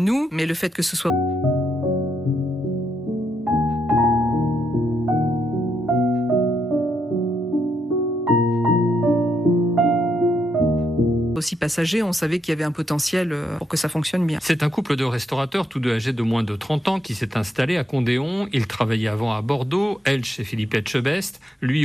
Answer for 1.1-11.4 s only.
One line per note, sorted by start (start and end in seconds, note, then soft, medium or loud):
1.10 3.44 F#2 soft
1.10 1.41 F#5 medium
1.42 2.23 C#3 soft
1.42 1.86 D#5 soft
1.83 2.62 F#3 soft
1.83 3.02 C#5 soft
2.25 3.45 C#3 soft
2.64 3.46 F#3 soft
3.07 3.48 A3 soft
3.47 5.87 D#2 soft
3.47 3.88 G#5 medium
3.89 4.72 A#2 soft
3.89 3.98 G#5 medium
3.97 4.05 A#5 soft
4.04 5.13 G#5 medium
4.32 5.10 D#3 soft
4.73 5.87 A#2 soft
5.08 5.88 D#3 soft
5.08 5.91 F#5 medium
5.52 5.90 F#3 soft
5.88 8.23 B2 soft
5.88 6.26 F5 medium
6.29 7.09 F#3 soft
6.29 6.66 D#5 medium
6.71 7.51 D4 soft
6.71 7.85 D5 medium
7.10 8.25 F#3 soft
7.52 8.27 D4 soft
7.90 8.27 F#4 soft
8.27 10.54 A#2 soft
8.27 8.63 A#5 medium
8.65 9.43 F3 soft
8.65 9.00 A#5 medium
9.03 9.82 D4 soft
9.03 9.75 D5 medium
9.45 10.55 F3 soft
9.77 10.51 F5 medium
9.83 10.56 D4 soft
10.21 10.57 F4 soft
10.54 11.36 D#5 medium
10.59 11.36 D#2 soft
10.98 11.36 A#2 soft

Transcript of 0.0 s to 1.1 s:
nous, mais le fait que ce soit